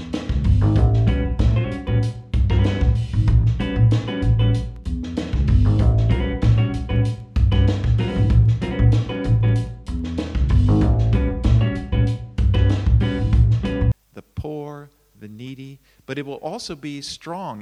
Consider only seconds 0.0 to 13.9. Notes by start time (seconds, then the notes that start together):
0.13 snare, closed hi-hat
0.29 C#2, kick, snare
0.44 G1, kick, open hi-hat
0.61 G#1
0.76 A1, kick, closed hi-hat
0.94 snare
1.07 G3 C#4 F#4 B4, kick, closed hi-hat
1.24 muted upright bass stroke
1.39 A2, snare, closed hi-hat
1.56 G3 C#4 F#4 C#5
1.71 muted upright bass stroke, closed hi-hat
1.87 A2 G3 C#4 F#4 B4
2.03 closed hi-hat
2.33 G2, kick, closed hi-hat
2.50 G3 C#4 F#4 B4, kick, snare
2.64 G3 C#4 F#4 B4, snare, closed hi-hat
2.81 A2, kick, snare
2.95 open hi-hat
3.13 G#1
3.27 A1, kick, closed hi-hat
3.46 snare
3.60 G3 C#4 F#4 B4, muted upright bass stroke, closed hi-hat
3.76 A2
3.91 snare, closed hi-hat
4.08 G3 C#4 F#4 B4
4.22 A1, closed hi-hat
4.39 G3 C#4 F#4 B4
4.54 closed hi-hat
4.85 E2, closed hi-hat
5.03 snare
5.17 snare, closed hi-hat
5.33 C#2, kick, snare
5.47 G1, kick, open hi-hat
5.65 G#1
5.79 A1, kick, closed hi-hat
5.97 snare
6.10 G3 C#4 F#4 B4, kick, closed hi-hat
6.28 muted upright bass stroke
6.42 A2, snare, closed hi-hat
6.58 G3 C#4 F#4 C#5
6.74 muted upright bass stroke, closed hi-hat
6.89 A2 G3 C#4 F#4 B4
7.05 closed hi-hat
7.36 G2, kick, closed hi-hat
7.52 G3 C#4 F#4 B4, kick, snare
7.67 snare, closed hi-hat
7.84 A2, kick, snare
7.98 G3 C#4 F#4 B4, open hi-hat
8.16 G#1
8.30 A1, kick, closed hi-hat
8.48 snare
8.62 G3 C#4 F#4 B4, muted upright bass stroke, closed hi-hat
8.79 A2
8.92 snare, closed hi-hat
9.09 G3 C#4 F#4 B4
9.24 A1, closed hi-hat
9.43 G3 C#4 F#4 B4
9.56 closed hi-hat
9.86 E2, closed hi-hat
10.04 snare
10.17 snare, closed hi-hat
10.35 C#2, kick, snare
10.49 G1, kick, open hi-hat
10.68 G#1
10.81 A1, kick, closed hi-hat
10.98 snare
11.13 G3 C#4 F#4 B4, kick, closed hi-hat
11.30 muted upright bass stroke
11.43 A2, snare, closed hi-hat
11.61 G3 C#4 F#4 C#5
11.75 muted upright bass stroke, closed hi-hat
11.92 A2 G3 C#4 F#4 B4
12.07 closed hi-hat
12.38 G2, kick, closed hi-hat
12.54 G3 C#4 F#4 B4, kick, snare
12.69 snare, closed hi-hat
12.86 A2, kick
13.00 G3 C#4 F#4 B4, open hi-hat
13.19 G#1
13.33 A1, kick, closed hi-hat
13.51 snare
13.63 G3 C#4 F#4 B4, muted upright bass stroke, closed hi-hat
13.81 A2